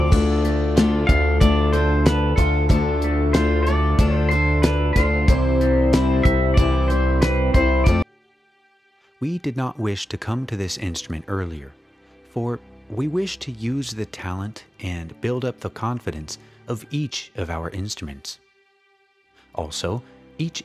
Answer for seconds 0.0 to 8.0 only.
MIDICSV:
0, 0, Header, 1, 6, 480
1, 0, Start_track
1, 0, Key_signature, -1, "minor"
1, 0, Tempo, 645161
1, 92, Time_signature, 4, 2, 24, 8
1, 5971, End_track
2, 0, Start_track
2, 0, Title_t, "Pedal steel guitar"
2, 0, Program_c, 0, 26
2, 0, Note_on_c, 0, 74, 90
2, 795, Note_on_c, 0, 77, 92
2, 846, Note_off_c, 0, 74, 0
2, 1041, Note_off_c, 0, 77, 0
2, 1044, Note_on_c, 0, 74, 93
2, 1284, Note_on_c, 0, 72, 83
2, 1296, Note_off_c, 0, 74, 0
2, 1511, Note_off_c, 0, 72, 0
2, 1531, Note_on_c, 0, 71, 89
2, 1755, Note_on_c, 0, 69, 89
2, 1779, Note_off_c, 0, 71, 0
2, 1987, Note_off_c, 0, 69, 0
2, 2002, Note_on_c, 0, 69, 76
2, 2458, Note_off_c, 0, 69, 0
2, 2479, Note_on_c, 0, 72, 80
2, 2695, Note_off_c, 0, 72, 0
2, 2698, Note_on_c, 0, 74, 93
2, 3085, Note_off_c, 0, 74, 0
2, 3085, Note_on_c, 0, 72, 93
2, 3186, Note_off_c, 0, 72, 0
2, 3189, Note_on_c, 0, 72, 83
2, 3436, Note_off_c, 0, 72, 0
2, 3439, Note_on_c, 0, 71, 89
2, 3664, Note_off_c, 0, 71, 0
2, 3667, Note_on_c, 0, 72, 88
2, 4638, Note_on_c, 0, 76, 89
2, 4670, Note_off_c, 0, 72, 0
2, 4862, Note_off_c, 0, 76, 0
2, 4865, Note_on_c, 0, 74, 87
2, 5117, Note_on_c, 0, 72, 82
2, 5128, Note_off_c, 0, 74, 0
2, 5368, Note_on_c, 0, 71, 88
2, 5373, Note_off_c, 0, 72, 0
2, 5606, Note_off_c, 0, 71, 0
2, 5609, Note_on_c, 0, 72, 86
2, 5830, Note_off_c, 0, 72, 0
2, 5833, Note_on_c, 0, 74, 81
2, 5971, Note_off_c, 0, 74, 0
2, 5971, End_track
3, 0, Start_track
3, 0, Title_t, "Steel-string acoustic guitar"
3, 0, Program_c, 1, 25
3, 0, Note_on_c, 1, 60, 40
3, 0, Note_on_c, 1, 65, 51
3, 0, Note_on_c, 1, 69, 53
3, 85, Note_on_c, 1, 50, 63
3, 87, Note_off_c, 1, 65, 0
3, 89, Note_on_c, 1, 57, 67
3, 91, Note_off_c, 1, 60, 0
3, 91, Note_off_c, 1, 69, 0
3, 94, Note_on_c, 1, 62, 72
3, 96, Note_on_c, 1, 65, 71
3, 101, Note_on_c, 1, 69, 75
3, 563, Note_off_c, 1, 57, 0
3, 566, Note_off_c, 1, 62, 0
3, 569, Note_off_c, 1, 50, 0
3, 570, Note_off_c, 1, 65, 0
3, 572, Note_on_c, 1, 57, 58
3, 575, Note_on_c, 1, 62, 58
3, 577, Note_off_c, 1, 69, 0
3, 578, Note_on_c, 1, 65, 64
3, 587, Note_on_c, 1, 69, 64
3, 797, Note_off_c, 1, 69, 0
3, 805, Note_on_c, 1, 69, 40
3, 807, Note_off_c, 1, 65, 0
3, 812, Note_off_c, 1, 57, 0
3, 814, Note_off_c, 1, 62, 0
3, 816, Note_on_c, 1, 65, 39
3, 824, Note_on_c, 1, 62, 38
3, 1043, Note_off_c, 1, 62, 0
3, 1044, Note_off_c, 1, 65, 0
3, 1047, Note_on_c, 1, 50, 73
3, 1048, Note_off_c, 1, 69, 0
3, 1050, Note_on_c, 1, 57, 72
3, 1052, Note_on_c, 1, 62, 70
3, 1053, Note_on_c, 1, 65, 74
3, 1057, Note_on_c, 1, 69, 68
3, 1276, Note_off_c, 1, 69, 0
3, 1284, Note_on_c, 1, 69, 53
3, 1286, Note_off_c, 1, 65, 0
3, 1290, Note_off_c, 1, 50, 0
3, 1292, Note_off_c, 1, 57, 0
3, 1293, Note_off_c, 1, 62, 0
3, 1295, Note_on_c, 1, 65, 44
3, 1305, Note_on_c, 1, 62, 45
3, 1754, Note_off_c, 1, 69, 0
3, 1763, Note_on_c, 1, 69, 51
3, 1764, Note_off_c, 1, 65, 0
3, 1771, Note_off_c, 1, 62, 0
3, 1773, Note_on_c, 1, 65, 46
3, 1780, Note_on_c, 1, 62, 41
3, 1998, Note_off_c, 1, 62, 0
3, 2001, Note_on_c, 1, 50, 68
3, 2002, Note_off_c, 1, 65, 0
3, 2006, Note_on_c, 1, 57, 69
3, 2007, Note_on_c, 1, 62, 78
3, 2008, Note_off_c, 1, 69, 0
3, 2011, Note_on_c, 1, 65, 75
3, 2016, Note_on_c, 1, 69, 69
3, 2475, Note_off_c, 1, 57, 0
3, 2481, Note_off_c, 1, 62, 0
3, 2484, Note_on_c, 1, 57, 51
3, 2488, Note_off_c, 1, 50, 0
3, 2489, Note_off_c, 1, 65, 0
3, 2490, Note_on_c, 1, 62, 53
3, 2495, Note_off_c, 1, 69, 0
3, 2498, Note_on_c, 1, 65, 55
3, 2503, Note_on_c, 1, 69, 54
3, 2727, Note_off_c, 1, 69, 0
3, 2729, Note_off_c, 1, 57, 0
3, 2732, Note_off_c, 1, 62, 0
3, 2736, Note_off_c, 1, 65, 0
3, 2736, Note_on_c, 1, 69, 44
3, 2746, Note_on_c, 1, 65, 42
3, 2753, Note_on_c, 1, 62, 39
3, 2969, Note_off_c, 1, 62, 0
3, 2971, Note_on_c, 1, 50, 71
3, 2973, Note_off_c, 1, 65, 0
3, 2973, Note_off_c, 1, 69, 0
3, 2973, Note_on_c, 1, 57, 63
3, 2978, Note_on_c, 1, 62, 71
3, 2982, Note_on_c, 1, 65, 72
3, 2982, Note_on_c, 1, 69, 78
3, 3210, Note_off_c, 1, 69, 0
3, 3212, Note_off_c, 1, 50, 0
3, 3214, Note_off_c, 1, 57, 0
3, 3216, Note_off_c, 1, 62, 0
3, 3218, Note_off_c, 1, 65, 0
3, 3219, Note_on_c, 1, 69, 58
3, 3229, Note_on_c, 1, 65, 48
3, 3238, Note_on_c, 1, 62, 43
3, 3687, Note_off_c, 1, 69, 0
3, 3694, Note_off_c, 1, 65, 0
3, 3696, Note_on_c, 1, 69, 50
3, 3703, Note_on_c, 1, 65, 46
3, 3704, Note_off_c, 1, 62, 0
3, 3713, Note_on_c, 1, 62, 39
3, 3935, Note_off_c, 1, 69, 0
3, 3936, Note_on_c, 1, 48, 71
3, 3939, Note_off_c, 1, 65, 0
3, 3940, Note_off_c, 1, 62, 0
3, 3941, Note_on_c, 1, 52, 67
3, 3943, Note_on_c, 1, 55, 73
3, 3943, Note_on_c, 1, 60, 77
3, 3946, Note_on_c, 1, 64, 79
3, 3950, Note_on_c, 1, 72, 73
3, 4404, Note_off_c, 1, 55, 0
3, 4413, Note_on_c, 1, 55, 62
3, 4415, Note_off_c, 1, 48, 0
3, 4415, Note_off_c, 1, 64, 0
3, 4416, Note_off_c, 1, 60, 0
3, 4418, Note_off_c, 1, 52, 0
3, 4419, Note_on_c, 1, 60, 61
3, 4424, Note_on_c, 1, 64, 59
3, 4427, Note_off_c, 1, 72, 0
3, 4430, Note_on_c, 1, 72, 61
3, 4894, Note_off_c, 1, 55, 0
3, 4894, Note_on_c, 1, 48, 64
3, 4897, Note_off_c, 1, 64, 0
3, 4897, Note_on_c, 1, 52, 67
3, 4903, Note_off_c, 1, 60, 0
3, 4903, Note_on_c, 1, 55, 67
3, 4905, Note_off_c, 1, 72, 0
3, 4906, Note_on_c, 1, 60, 70
3, 4906, Note_on_c, 1, 64, 72
3, 4908, Note_on_c, 1, 72, 81
3, 5131, Note_off_c, 1, 64, 0
3, 5134, Note_off_c, 1, 48, 0
3, 5136, Note_off_c, 1, 52, 0
3, 5137, Note_off_c, 1, 60, 0
3, 5139, Note_off_c, 1, 55, 0
3, 5140, Note_on_c, 1, 64, 50
3, 5141, Note_off_c, 1, 72, 0
3, 5146, Note_on_c, 1, 60, 45
3, 5148, Note_on_c, 1, 55, 39
3, 5616, Note_off_c, 1, 64, 0
3, 5617, Note_on_c, 1, 72, 46
3, 5620, Note_off_c, 1, 60, 0
3, 5621, Note_off_c, 1, 55, 0
3, 5624, Note_on_c, 1, 64, 51
3, 5630, Note_on_c, 1, 60, 46
3, 5637, Note_on_c, 1, 55, 41
3, 5856, Note_off_c, 1, 72, 0
3, 5857, Note_off_c, 1, 60, 0
3, 5860, Note_off_c, 1, 64, 0
3, 5860, Note_on_c, 1, 53, 68
3, 5864, Note_off_c, 1, 55, 0
3, 5866, Note_on_c, 1, 60, 70
3, 5867, Note_on_c, 1, 57, 75
3, 5869, Note_on_c, 1, 65, 72
3, 5871, Note_on_c, 1, 69, 71
3, 5971, Note_off_c, 1, 53, 0
3, 5971, Note_off_c, 1, 57, 0
3, 5971, Note_off_c, 1, 60, 0
3, 5971, Note_off_c, 1, 65, 0
3, 5971, Note_off_c, 1, 69, 0
3, 5971, End_track
4, 0, Start_track
4, 0, Title_t, "Clean electric guitar"
4, 0, Program_c, 2, 27
4, 0, Note_on_c, 2, 53, 62
4, 0, Note_on_c, 2, 57, 62
4, 0, Note_on_c, 2, 60, 57
4, 0, Note_on_c, 2, 65, 62
4, 84, Note_off_c, 2, 53, 0
4, 87, Note_on_c, 2, 50, 63
4, 88, Note_off_c, 2, 57, 0
4, 91, Note_off_c, 2, 60, 0
4, 92, Note_off_c, 2, 65, 0
4, 331, Note_on_c, 2, 57, 56
4, 566, Note_on_c, 2, 65, 68
4, 799, Note_off_c, 2, 57, 0
4, 807, Note_on_c, 2, 57, 67
4, 1050, Note_on_c, 2, 62, 64
4, 1282, Note_off_c, 2, 50, 0
4, 1291, Note_on_c, 2, 50, 59
4, 1524, Note_off_c, 2, 62, 0
4, 1533, Note_on_c, 2, 62, 63
4, 1763, Note_off_c, 2, 65, 0
4, 1771, Note_on_c, 2, 65, 66
4, 2004, Note_off_c, 2, 50, 0
4, 2011, Note_off_c, 2, 57, 0
4, 2013, Note_on_c, 2, 50, 69
4, 2263, Note_on_c, 2, 57, 63
4, 2483, Note_off_c, 2, 65, 0
4, 2492, Note_on_c, 2, 65, 66
4, 2726, Note_off_c, 2, 57, 0
4, 2734, Note_off_c, 2, 62, 0
4, 2735, Note_on_c, 2, 57, 64
4, 2970, Note_on_c, 2, 62, 69
4, 3203, Note_off_c, 2, 50, 0
4, 3212, Note_on_c, 2, 50, 63
4, 3448, Note_off_c, 2, 62, 0
4, 3457, Note_on_c, 2, 62, 62
4, 3689, Note_off_c, 2, 65, 0
4, 3698, Note_on_c, 2, 65, 67
4, 3933, Note_off_c, 2, 50, 0
4, 3934, Note_on_c, 2, 48, 74
4, 3935, Note_off_c, 2, 57, 0
4, 3936, Note_off_c, 2, 62, 0
4, 3936, Note_off_c, 2, 65, 0
4, 4174, Note_on_c, 2, 55, 64
4, 4411, Note_on_c, 2, 64, 67
4, 4640, Note_off_c, 2, 55, 0
4, 4649, Note_on_c, 2, 55, 65
4, 4887, Note_on_c, 2, 60, 61
4, 5130, Note_on_c, 2, 52, 61
4, 5134, Note_off_c, 2, 48, 0
4, 5364, Note_off_c, 2, 60, 0
4, 5373, Note_on_c, 2, 60, 65
4, 5602, Note_off_c, 2, 64, 0
4, 5611, Note_on_c, 2, 64, 69
4, 5852, Note_off_c, 2, 52, 0
4, 5852, Note_off_c, 2, 55, 0
4, 5853, Note_off_c, 2, 64, 0
4, 5854, Note_off_c, 2, 60, 0
4, 5855, Note_on_c, 2, 41, 70
4, 5971, Note_off_c, 2, 41, 0
4, 5971, End_track
5, 0, Start_track
5, 0, Title_t, "Analog synth bass"
5, 0, Program_c, 3, 38
5, 0, Note_on_c, 3, 38, 81
5, 80, Note_off_c, 3, 38, 0
5, 90, Note_on_c, 3, 38, 89
5, 782, Note_off_c, 3, 38, 0
5, 810, Note_on_c, 3, 38, 92
5, 1038, Note_off_c, 3, 38, 0
5, 1047, Note_on_c, 3, 38, 104
5, 1741, Note_off_c, 3, 38, 0
5, 1766, Note_on_c, 3, 38, 79
5, 1996, Note_off_c, 3, 38, 0
5, 2005, Note_on_c, 3, 38, 93
5, 2940, Note_off_c, 3, 38, 0
5, 2964, Note_on_c, 3, 38, 90
5, 3659, Note_off_c, 3, 38, 0
5, 3686, Note_on_c, 3, 38, 77
5, 3917, Note_off_c, 3, 38, 0
5, 3930, Note_on_c, 3, 36, 93
5, 4622, Note_off_c, 3, 36, 0
5, 4649, Note_on_c, 3, 36, 83
5, 4878, Note_off_c, 3, 36, 0
5, 4890, Note_on_c, 3, 36, 107
5, 5583, Note_off_c, 3, 36, 0
5, 5611, Note_on_c, 3, 36, 79
5, 5840, Note_off_c, 3, 36, 0
5, 5852, Note_on_c, 3, 41, 84
5, 5971, Note_off_c, 3, 41, 0
5, 5971, End_track
6, 0, Start_track
6, 0, Title_t, "Drums"
6, 90, Note_on_c, 9, 36, 101
6, 93, Note_on_c, 9, 49, 91
6, 165, Note_off_c, 9, 36, 0
6, 168, Note_off_c, 9, 49, 0
6, 333, Note_on_c, 9, 42, 61
6, 407, Note_off_c, 9, 42, 0
6, 573, Note_on_c, 9, 42, 73
6, 578, Note_on_c, 9, 38, 93
6, 647, Note_off_c, 9, 42, 0
6, 652, Note_off_c, 9, 38, 0
6, 810, Note_on_c, 9, 36, 69
6, 813, Note_on_c, 9, 42, 65
6, 885, Note_off_c, 9, 36, 0
6, 887, Note_off_c, 9, 42, 0
6, 1051, Note_on_c, 9, 36, 99
6, 1053, Note_on_c, 9, 42, 77
6, 1125, Note_off_c, 9, 36, 0
6, 1128, Note_off_c, 9, 42, 0
6, 1291, Note_on_c, 9, 42, 63
6, 1365, Note_off_c, 9, 42, 0
6, 1531, Note_on_c, 9, 42, 80
6, 1536, Note_on_c, 9, 38, 97
6, 1606, Note_off_c, 9, 42, 0
6, 1611, Note_off_c, 9, 38, 0
6, 1769, Note_on_c, 9, 36, 69
6, 1771, Note_on_c, 9, 42, 58
6, 1843, Note_off_c, 9, 36, 0
6, 1846, Note_off_c, 9, 42, 0
6, 2008, Note_on_c, 9, 36, 94
6, 2009, Note_on_c, 9, 42, 81
6, 2082, Note_off_c, 9, 36, 0
6, 2083, Note_off_c, 9, 42, 0
6, 2246, Note_on_c, 9, 42, 64
6, 2321, Note_off_c, 9, 42, 0
6, 2485, Note_on_c, 9, 42, 81
6, 2490, Note_on_c, 9, 38, 102
6, 2560, Note_off_c, 9, 42, 0
6, 2565, Note_off_c, 9, 38, 0
6, 2727, Note_on_c, 9, 42, 65
6, 2802, Note_off_c, 9, 42, 0
6, 2966, Note_on_c, 9, 42, 86
6, 2967, Note_on_c, 9, 36, 104
6, 3040, Note_off_c, 9, 42, 0
6, 3041, Note_off_c, 9, 36, 0
6, 3209, Note_on_c, 9, 42, 65
6, 3283, Note_off_c, 9, 42, 0
6, 3446, Note_on_c, 9, 42, 84
6, 3452, Note_on_c, 9, 38, 103
6, 3521, Note_off_c, 9, 42, 0
6, 3526, Note_off_c, 9, 38, 0
6, 3689, Note_on_c, 9, 36, 70
6, 3690, Note_on_c, 9, 42, 57
6, 3695, Note_on_c, 9, 38, 28
6, 3763, Note_off_c, 9, 36, 0
6, 3764, Note_off_c, 9, 42, 0
6, 3769, Note_off_c, 9, 38, 0
6, 3930, Note_on_c, 9, 36, 96
6, 3930, Note_on_c, 9, 42, 77
6, 4004, Note_off_c, 9, 36, 0
6, 4004, Note_off_c, 9, 42, 0
6, 4174, Note_on_c, 9, 42, 60
6, 4248, Note_off_c, 9, 42, 0
6, 4412, Note_on_c, 9, 42, 79
6, 4417, Note_on_c, 9, 38, 99
6, 4486, Note_off_c, 9, 42, 0
6, 4491, Note_off_c, 9, 38, 0
6, 4651, Note_on_c, 9, 36, 78
6, 4653, Note_on_c, 9, 42, 58
6, 4725, Note_off_c, 9, 36, 0
6, 4727, Note_off_c, 9, 42, 0
6, 4890, Note_on_c, 9, 42, 77
6, 4891, Note_on_c, 9, 36, 101
6, 4965, Note_off_c, 9, 36, 0
6, 4965, Note_off_c, 9, 42, 0
6, 5134, Note_on_c, 9, 42, 59
6, 5208, Note_off_c, 9, 42, 0
6, 5371, Note_on_c, 9, 42, 80
6, 5377, Note_on_c, 9, 38, 102
6, 5446, Note_off_c, 9, 42, 0
6, 5451, Note_off_c, 9, 38, 0
6, 5613, Note_on_c, 9, 36, 70
6, 5613, Note_on_c, 9, 42, 57
6, 5687, Note_off_c, 9, 36, 0
6, 5688, Note_off_c, 9, 42, 0
6, 5849, Note_on_c, 9, 42, 81
6, 5853, Note_on_c, 9, 36, 97
6, 5924, Note_off_c, 9, 42, 0
6, 5927, Note_off_c, 9, 36, 0
6, 5971, End_track
0, 0, End_of_file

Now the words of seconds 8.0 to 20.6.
We did not wish to come to this instrument earlier, for we wish to use the talent and build up the confidence of each of our instruments. Also, each